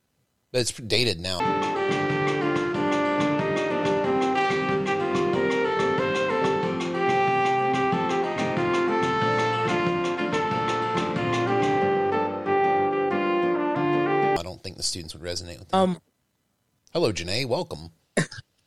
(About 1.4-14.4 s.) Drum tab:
RD |x-xxx-xxx-xxx-xx|x-xxx-xxx-xxx-xx|x-xxx-xxx-xxx-xx|x-xxx-xxx-xxx-xx|
SD |-r-r-r-r-r-r-r-r|-r-r-r-r-r-r-r-r|-r-r-r-r-r-r-r-r|-r-r-r-r-r-r-r-r|
BD |o--oo--oo--oo--o|o--oo--oo--oo--o|o--oo--oo--oo--o|o--oo--oo--oo--o|

RD |----------------|
SD |----------------|
BD |----------------|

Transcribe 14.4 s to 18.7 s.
I don't think the students would resonate with that. Um, Hello, Janae. Welcome.